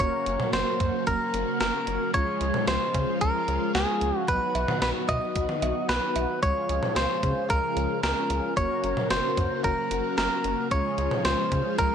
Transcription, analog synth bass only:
0.00 F#1
0.27 F#1
0.53 F#1
0.80 F#2
1.07 F#1
1.34 F#1
1.60 F#1
1.87 F#1
2.14 C#2
2.41 C#2
2.68 C#2
2.95 C#3
3.21 C#2
3.48 C#2
3.75 C#2
4.02 C#2
4.28 B1
4.55 B1
4.82 B1
5.09 B2
5.36 B1
5.62 B1
5.89 B1
6.16 B1
6.43 C#2
6.69 C#2
6.96 C#2
7.23 C#3
7.50 C#2
7.77 C#2
8.03 C#2
8.30 C#2
8.57 F#1
8.84 F#1
9.11 F#1
9.37 F#2
9.64 F#1
9.91 F#1
10.18 F#1
10.45 F#1
10.71 C#2
10.98 C#2
11.25 C#2
11.52 C#3
11.79 C#2

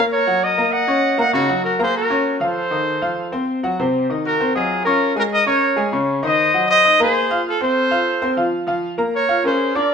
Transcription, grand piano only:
Already playing: A#3 A#4 A#5
0.27 F#3 F#4 F#5
0.58 A#3 A#4 A#5
0.87 C#4 C#5 C#6
1.18 A#3 A#4 A#5
1.33 C#3 C#4 C#5
1.49 F#3 F#4 F#5
1.79 A#3 A#4 A#5
2.10 C#4 C#5 C#6
2.40 F3 F4 F5
2.71 D#3 D#4 D#5
3.02 F3 F4 F5
3.32 C4 C5 C6
3.63 F#3 F#4 F#5
3.79 C3 C4 C5
4.10 D#3 D#4 D#5
4.40 C4 C5 C6
4.55 F#3 G#4 D#5
4.86 C#4 C#5 C#6
5.16 G#3 G#4 G#5
5.46 C#4 C#5 C#6
5.76 G#3 G#4 G#5
5.92 C#3 C#4 C#5
6.23 D#3 D#4 D#5
6.54 F#3 F#4 F#5
6.85 D#4 D#5 D#6
7.00 A#3 A#4 A#5
7.30 F4 F5 F6
7.61 C4 C5 C6
7.91 F4 F5 F6
8.22 C4 C5 C6
8.37 F3 F4 F5
8.67 F3 F4 F5
8.98 A#3 A#4 A#5
9.28 F4 F5 F6
9.44 C#4 A#4
9.75 D4 D5 D6

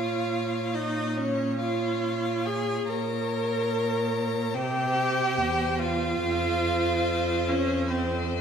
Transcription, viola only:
Already playing: F4
0.75 D#4
1.18 C#4
1.60 F4
2.46 G#4
2.89 A#4
4.55 G4
5.79 F4
7.49 C#4
7.90 C4

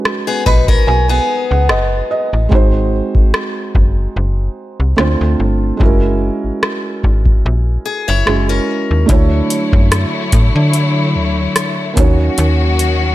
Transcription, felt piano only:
Already playing: G#3 C#4 D#4 F#4 B4
0.46 B5
0.87 G#5
1.09 G#5
1.51 F#5
1.69 D#5
2.11 D#5
2.49 G#3 C4 D#4
2.53 F#4 C5
4.97 A3 C4 D4 F4 C5
5.77 G#3 C#4 E4
5.82 F#4 A#4
8.25 G#3 C#4 E4 F#4 G#4
9.06 A3 D4 E4
9.10 F#4 C#5
11.94 A#3 C#4 D#4
11.98 F#4 C#5

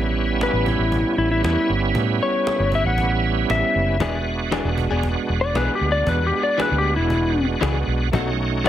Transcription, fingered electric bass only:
Already playing: A1
0.53 A1
0.79 A1
1.18 A1
1.44 E2
1.57 muted fingered electric bass stroke
1.69 G1
1.95 A2
2.60 G1
2.85 A1
3.50 A1
3.75 F#1
4.00 E1
4.65 E1
4.91 E1
5.29 E1
5.55 B1
5.69 muted fingered electric bass stroke
5.81 D2
6.07 E2
6.71 D2
6.97 E1
7.62 C#2
7.87 B1
8.13 B1

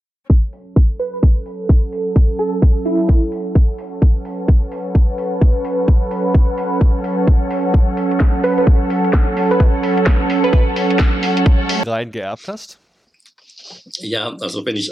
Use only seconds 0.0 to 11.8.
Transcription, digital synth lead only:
0.99 B4
1.13 B4
2.39 A4
2.85 E4
8.44 B4
8.58 B4
9.51 B4
10.44 B4
10.53 B4

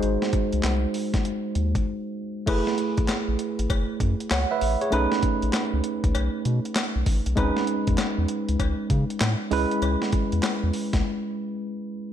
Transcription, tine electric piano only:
Already playing: G#3 D#4 F#4 C5
2.46 A3 E4 G#4 B4
4.31 C#5 F#5
4.51 B4 E5
4.81 G#4 C#5
4.91 A3 C#4 D#4 B4
7.36 G#3 C4 D#4 B4
7.43 C#4
9.51 G#3 C#4 E4 B4

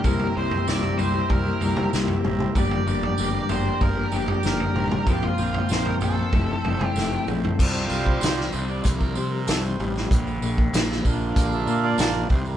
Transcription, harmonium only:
0.06 G4 C5 E5 A#5
2.57 D5 G5 A#5
5.09 A#3 C5 C6
6.32 A4 E5
7.57 G3 C4 F4
7.88 A#4
8.04 C5
8.37 D5
8.52 C5
8.69 D5
8.83 C5
8.99 A#4
9.15 C5
9.30 A#4
9.46 A4
9.61 C5
11.05 A#3 D4 F4
11.37 D5
11.54 E5
11.68 E5
11.84 D5
12.29 C5
12.47 A#4

